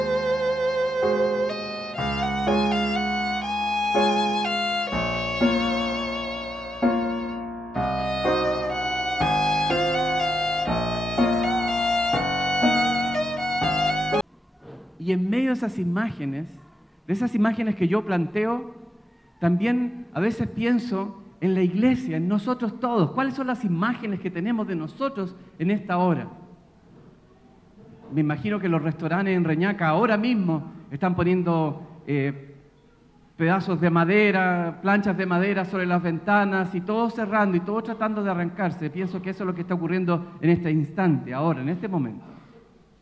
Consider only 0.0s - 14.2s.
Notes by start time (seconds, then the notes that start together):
Already playing: D#2 G#3 F#4 C5
1.02 G#3 F#4 C5
1.49 D#5
1.96 C#2 F5
2.22 F#5
2.47 G#3 F4 C#5 G#5
2.72 F5
2.95 F#5
3.44 G#5
3.94 G#3 F4 C#5
4.45 F5
4.91 A#1 C#5
5.41 A#3 F4 C#5
6.82 A#3 F4 C#5
7.76 C2 D#5
8.24 D#4 F#4 C5
8.72 F#5
9.20 G#1 G#5
9.70 C4 F4 C5 F5
9.95 F#5
10.20 F5
10.67 A#1 D#5
11.18 A#3 F4 C#5
11.43 F#5
11.67 F5
12.13 F#1 F#5
12.62 A#3 D#4 D#5
13.14 D#5
13.39 F#5
13.62 G#1 F5
13.89 F#5
14.12 G#3 G#4 C#5 G#5